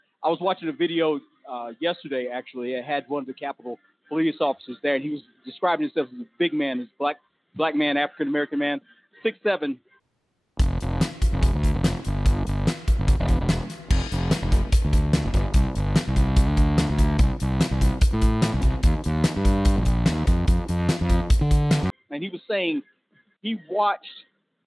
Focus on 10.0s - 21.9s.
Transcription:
10.59 10.78 F1 medium
10.59 kick medium
10.59 closed hi-hat medium
10.80 11.00 F1 medium
10.80 closed hi-hat medium
11.01 snare medium
11.01 closed hi-hat medium
11.22 kick medium
11.22 closed hi-hat medium
11.33 11.51 F1 medium
11.43 kick loud
11.43 closed hi-hat medium
11.54 11.72 D2 medium
11.64 kick medium
11.64 closed hi-hat medium
11.74 11.93 F1 medium
11.84 snare loud
11.84 closed hi-hat medium
12.05 12.42 G1 medium
12.05 closed hi-hat medium
12.26 kick medium
12.26 closed hi-hat medium
12.47 12.65 G1 medium
12.47 closed hi-hat medium
12.67 snare medium
12.67 closed hi-hat medium
12.88 kick medium
12.88 closed hi-hat medium
12.99 13.17 G1 medium
13.08 kick loud
13.08 closed hi-hat medium
13.20 13.38 E1 medium
13.28 kick medium
13.28 closed hi-hat medium
13.41 13.58 E1 medium
13.49 snare medium
13.49 closed hi-hat medium
13.70 snare soft
13.70 closed hi-hat medium
13.90 14.00 F1 medium
13.90 kick medium
13.90 crash medium
14.12 14.30 F1 medium
14.12 closed hi-hat medium
14.31 snare loud
14.31 closed hi-hat medium
14.42 14.61 F1 medium
14.52 kick medium
14.52 closed hi-hat medium
14.72 kick loud
14.72 closed hi-hat medium
14.85 15.21 D2 medium
14.93 kick medium
14.93 closed hi-hat medium
15.13 snare loud
15.13 closed hi-hat medium
15.25 15.33 F#1 medium
15.34 15.44 G1 medium
15.34 kick medium
15.34 closed hi-hat medium
15.54 15.64 C2 medium
15.54 kick loud
15.54 closed hi-hat medium
15.75 15.95 G1 medium
15.75 closed hi-hat medium
15.96 snare loud
15.96 closed hi-hat medium
16.07 16.48 C2 medium
16.16 kick medium
16.16 closed hi-hat medium
16.36 kick loud
16.36 closed hi-hat medium
16.48 16.85 D2 medium
16.57 kick medium
16.57 closed hi-hat medium
16.78 snare loud
16.78 closed hi-hat medium
16.90 17.17 D2 medium
16.99 kick medium
16.99 closed hi-hat medium
17.19 17.29 C2 medium
17.19 kick loud
17.19 closed hi-hat medium
17.40 17.59 C2 medium
17.40 closed hi-hat medium
17.61 snare loud
17.61 closed hi-hat medium
17.71 17.90 C2 medium
17.81 kick medium
17.81 closed hi-hat medium
18.01 kick loud
18.01 closed hi-hat medium
18.13 18.49 A2 medium
18.22 kick medium
18.22 closed hi-hat medium
18.42 snare loud
18.42 closed hi-hat medium
18.54 18.63 C2 medium
18.62 18.73 C2 medium
18.62 kick medium
18.62 closed hi-hat medium
18.83 18.93 D#2 medium
18.83 kick medium
18.83 closed hi-hat medium
19.04 19.24 D#2 medium
19.04 closed hi-hat medium
19.24 snare loud
19.24 closed hi-hat medium
19.36 19.80 G2 medium
19.45 kick medium
19.45 closed hi-hat medium
19.65 kick loud
19.65 closed hi-hat medium
19.78 20.05 A#1 loud
19.85 kick medium
19.85 closed hi-hat medium
20.06 20.26 D#2 medium
20.06 snare loud
20.06 closed hi-hat medium
20.27 20.46 F2 medium
20.27 kick medium
20.27 closed hi-hat medium
20.47 20.58 F2 medium
20.47 kick medium
20.47 closed hi-hat medium
20.68 20.87 F2 medium
20.68 closed hi-hat medium
20.89 snare loud
20.89 closed hi-hat medium
21.01 21.19 F2 medium
21.09 kick medium
21.09 closed hi-hat medium
21.30 kick loud
21.30 closed hi-hat medium
21.41 21.78 D3 medium
21.51 kick medium
21.51 closed hi-hat medium
21.71 snare loud
21.71 closed hi-hat medium
21.82 21.90 F#2 medium
21.82 snare soft

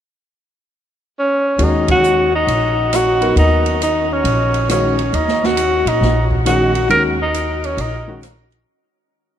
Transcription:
1.19 1.65 C#4 medium
1.59 2.43 D#2 medium
1.59 2.26 D#3 medium
1.59 2.27 G#3 medium
1.59 2.27 C#4 soft
1.59 2.27 F#4 medium
1.59 ride soft
1.63 1.90 D#4 medium
1.88 2.31 F#4 medium
1.88 kick medium
1.88 ride medium
2.04 hi-hat pedal soft
2.35 2.97 D#4 medium
2.47 3.32 A#1 medium
2.47 ride medium
2.93 3.38 F#4 medium
2.93 cross-stick medium
2.93 hi-hat pedal medium
2.93 ride medium
3.21 3.77 F#3 medium
3.21 3.77 B3 medium
3.21 3.77 D#4 medium
3.21 3.78 A#4 medium
3.21 ride soft
3.36 4.20 D#2 medium
3.36 3.78 D#4 medium
3.36 ride soft
3.66 ride soft
3.82 4.14 D#4 medium
3.82 hi-hat pedal medium
3.82 ride medium
4.13 4.70 C#4 medium
4.24 5.09 A#1 medium
4.24 ride medium
4.54 ride soft
4.69 4.95 D#3 soft
4.69 4.95 G#3 soft
4.69 4.95 C#4 soft
4.69 5.16 C#4 medium
4.69 4.95 F#4 medium
4.69 cross-stick medium
4.69 hi-hat pedal soft
4.69 ride medium
4.99 ride soft
5.13 5.82 D#2 medium
5.13 5.47 D#4 medium
5.13 ride soft
5.28 snare soft
5.43 5.89 F#4 medium
5.43 snare soft
5.57 hi-hat pedal soft
5.57 ride medium
5.85 6.00 A#2 medium
5.85 6.25 D#4 medium
5.85 ride medium
6.01 6.85 A#1 medium
6.01 snare soft
6.31 kick soft
6.45 6.72 D#3 medium
6.45 6.72 G#3 medium
6.45 6.72 C#4 medium
6.45 6.87 F#4 medium
6.45 6.72 F#4 medium
6.45 cross-stick medium
6.45 hi-hat pedal soft
6.45 ride medium
6.75 ride soft
6.89 7.74 D#2 medium
6.89 7.16 D#3 medium
6.89 7.16 G#3 soft
6.89 7.16 C#4 medium
6.89 7.16 F#4 medium
6.89 7.03 A#4 medium
6.89 ride soft
7.22 7.67 D#4 medium
7.34 hi-hat pedal soft
7.34 ride medium
7.64 7.82 C#4 medium
7.64 ride soft
7.77 8.63 A#1 medium
7.77 8.24 D#4 medium
7.77 ride medium
8.08 8.21 D#3 medium
8.08 8.21 G#3 medium
8.08 8.21 C#4 medium
8.08 8.22 F#4 medium
8.23 cross-stick medium
8.23 hi-hat pedal soft
8.23 ride medium
8.52 ride soft

